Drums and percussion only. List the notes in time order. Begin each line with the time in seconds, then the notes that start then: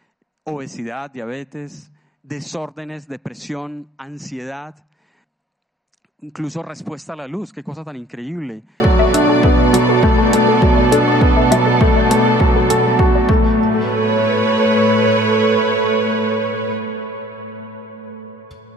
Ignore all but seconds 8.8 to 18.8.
8.84 kick
9.14 closed hi-hat
9.43 kick
9.74 closed hi-hat
10.03 kick
10.33 closed hi-hat
10.62 kick
10.92 closed hi-hat
11.21 kick
11.52 closed hi-hat
11.81 kick
12.11 closed hi-hat
12.40 kick
12.70 closed hi-hat
12.99 kick
13.29 kick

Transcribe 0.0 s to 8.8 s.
obesidad, diabetes, desórdenes, depresión, ansiedad, incluso respuesta a la luz, qué cosa tan increíble,